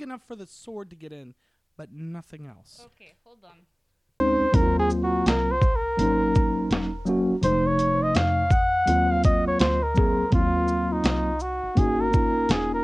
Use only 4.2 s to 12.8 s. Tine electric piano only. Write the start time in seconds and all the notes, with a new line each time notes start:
Already playing: G#3 C4
4.20 C#4 D#4
4.52 F#3 A#3 C4 D#4
4.62 F4
5.97 F#3 A#3 C#4 D#4
7.05 F#3 A#3 C#4 F#4
7.41 C3 F3 G#3 D#4
7.49 A3
8.86 F#3 A#3 C4 F4
9.94 F#3 A#3 C4 G#4
10.30 F#3 A#3 C4 E4
10.41 F4
11.75 A#3 C#4 D#4 F#4
12.11 A#3 C#4 D#4 F4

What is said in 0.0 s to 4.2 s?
enough for the sword to get in, but nothing else. Okay, hold on.